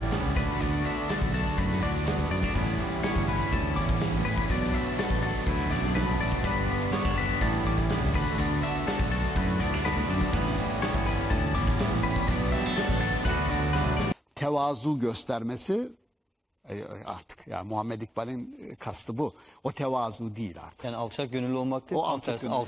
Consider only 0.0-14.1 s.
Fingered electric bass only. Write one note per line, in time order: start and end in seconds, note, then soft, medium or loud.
0.00 0.19 A1 medium
0.23 0.34 C#2 medium
0.36 0.47 D2 medium
0.60 0.81 D2 medium
1.22 1.43 B1 medium
1.58 1.82 F#2 medium
1.82 2.14 D2 medium
2.18 2.29 D2 medium
2.31 2.41 F#2 medium
2.56 2.77 A1 loud
3.16 3.37 G1 medium
3.52 3.78 D2 medium
3.77 4.09 A1 medium
4.13 4.24 A1 medium
4.26 4.36 A1 medium
4.50 4.71 B1 loud
5.10 5.32 A1 medium
5.47 5.73 D2 medium
5.72 6.04 B1 medium
6.08 6.19 B1 medium
6.20 6.30 A1 medium
6.44 6.66 G1 loud
7.05 7.27 F#1 medium
7.41 7.63 A1 medium
7.65 7.97 A1 medium
8.01 8.13 C#2 medium
8.14 8.25 D2 medium
8.38 8.60 D2 loud
9.00 9.21 B1 medium
9.36 9.61 F#2 medium
9.61 9.93 D2 medium
9.97 10.08 D2 medium
10.09 10.20 F#2 medium
10.34 10.55 A1 loud
10.95 11.16 G1 medium
11.31 11.57 D2 medium
11.55 11.87 A1 medium
11.92 12.03 A1 medium
12.04 12.15 A1 medium
12.28 12.50 B1 loud
12.89 13.10 A1 medium
13.26 13.47 D2 medium
13.51 13.82 D2 loud
13.86 13.97 D2 medium
13.99 14.09 A1 medium